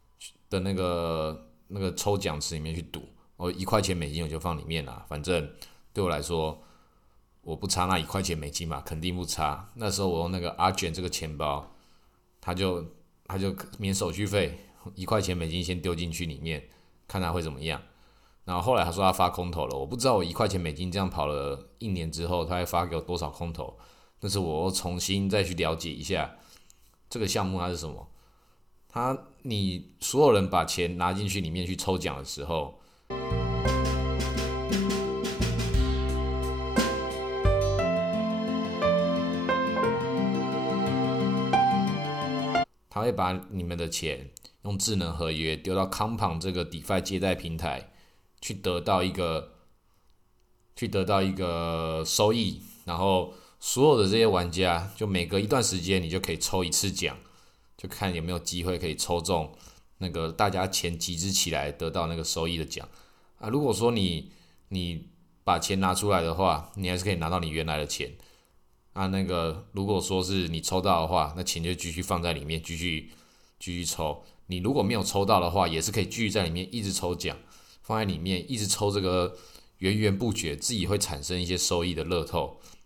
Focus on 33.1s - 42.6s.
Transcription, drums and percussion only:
33.66 snare soft
33.84 snare soft
34.19 snare medium
34.36 snare medium
34.71 snare medium
34.89 snare medium
35.23 snare medium
35.41 snare medium
35.58 snare medium
35.74 kick medium
35.74 crash medium
36.09 closed hi-hat soft
36.43 closed hi-hat soft
36.76 snare loud
36.76 closed hi-hat medium
37.11 closed hi-hat soft
37.45 kick medium
37.45 closed hi-hat soft

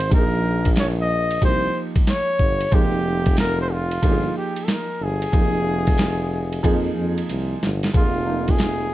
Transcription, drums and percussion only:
0.00 ride medium
0.11 kick loud
0.11 ride medium
0.65 kick medium
0.65 ride medium
0.76 snare loud
0.76 hi-hat pedal medium
0.76 ride medium
1.31 ride medium
1.42 kick medium
1.42 ride medium
1.96 kick loud
1.96 ride medium
2.07 snare loud
2.07 hi-hat pedal soft
2.07 ride medium
2.39 kick medium
2.61 ride medium
2.72 kick loud
2.72 ride medium
3.26 kick loud
3.26 ride medium
3.37 snare loud
3.37 hi-hat pedal medium
3.37 ride medium
3.91 ride medium
4.03 kick medium
4.03 ride medium
4.56 ride medium
4.68 snare loud
4.68 hi-hat pedal soft
4.68 ride medium
5.22 ride medium
5.33 kick loud
5.33 ride medium
5.87 kick medium
5.87 ride medium
5.98 snare loud
5.98 hi-hat pedal medium
5.98 ride medium
6.53 ride medium
6.64 kick medium
6.64 ride medium
7.18 ride medium
7.29 hi-hat pedal soft
7.29 ride medium
7.63 snare loud
7.83 snare loud
7.83 ride medium
7.94 kick loud
7.94 ride medium
8.48 kick medium
8.48 ride medium
8.58 snare loud
8.58 hi-hat pedal medium
8.58 ride medium

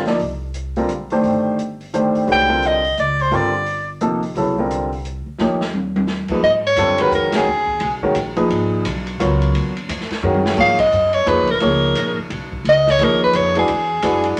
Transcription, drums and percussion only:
0.06 snare soft
0.06 open hi-hat soft
0.19 open hi-hat soft
0.54 closed hi-hat soft
0.76 open hi-hat soft
0.89 closed hi-hat soft
1.10 open hi-hat soft
1.24 open hi-hat soft
1.59 closed hi-hat soft
1.81 open hi-hat soft
1.94 closed hi-hat soft
2.15 open hi-hat soft
2.27 open hi-hat soft
2.62 closed hi-hat soft
2.84 open hi-hat soft
2.98 closed hi-hat soft
3.19 open hi-hat soft
3.32 open hi-hat soft
3.66 open hi-hat soft
4.01 closed hi-hat soft
4.23 open hi-hat soft
4.36 open hi-hat soft
4.71 closed hi-hat soft
4.93 open hi-hat soft
5.05 closed hi-hat soft
5.38 snare soft
5.61 snare medium
5.73 high tom medium
5.96 high tom medium
6.07 snare medium
6.28 kick medium
6.28 crash medium
6.76 hi-hat pedal medium
6.76 ride medium
6.98 ride medium
7.12 hi-hat pedal medium
7.32 snare medium
7.32 ride medium
7.67 kick medium
7.80 ride medium
8.02 kick soft
8.15 hi-hat pedal medium
8.15 ride medium
8.37 ride soft
8.50 ride medium
8.85 hi-hat pedal medium
8.85 ride medium
9.07 ride soft
9.20 hi-hat pedal medium
9.20 ride medium
9.42 ride soft
9.55 ride medium
9.77 ride soft
9.89 hi-hat pedal medium
9.89 ride medium
10.01 snare soft
10.10 snare soft
10.10 ride soft
10.34 high tom medium
10.46 snare medium
10.57 kick medium
10.57 crash medium
10.79 kick medium
10.79 ride medium
10.92 hi-hat pedal medium
11.13 ride soft
11.27 hi-hat pedal soft
11.27 ride medium
11.47 ride soft
11.60 ride medium
11.95 hi-hat pedal medium
11.95 ride medium
12.30 ride medium
12.52 kick medium
12.65 ride medium
12.87 snare soft
12.99 hi-hat pedal medium
12.99 ride medium
13.33 hi-hat pedal medium
13.33 ride medium
13.55 ride soft
13.68 ride medium
14.02 hi-hat pedal medium
14.02 ride medium
14.24 ride soft

